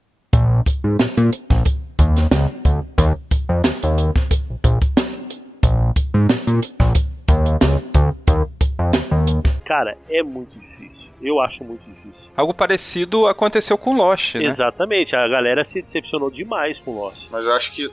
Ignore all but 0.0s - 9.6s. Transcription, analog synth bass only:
0.33 A#1
0.84 G#2
1.00 A#2
1.17 A#2
1.50 A#1
1.99 D#2
2.32 C#2
2.65 D2
2.98 D#2
3.49 F2
3.65 D#2
3.83 D#2
4.50 A#1
4.64 A#1
5.63 A#1
6.14 G#2
6.29 A#2
6.47 A#2
6.80 A#1
7.29 D#2
7.62 C#2
7.95 D2
8.28 D#2
8.79 F2
8.95 D#2
9.11 D#2

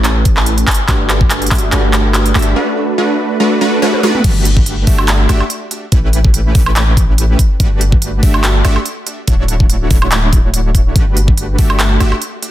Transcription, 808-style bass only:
Already playing: A1
0.89 G1
1.51 G1
1.72 G1
2.35 G1
4.24 G1
4.87 G1
5.29 G1
5.92 A1
6.55 A1
7.60 G1
8.23 G1
8.65 G1
9.28 D1
9.91 D1
10.96 G1
11.59 G1
12.00 G1

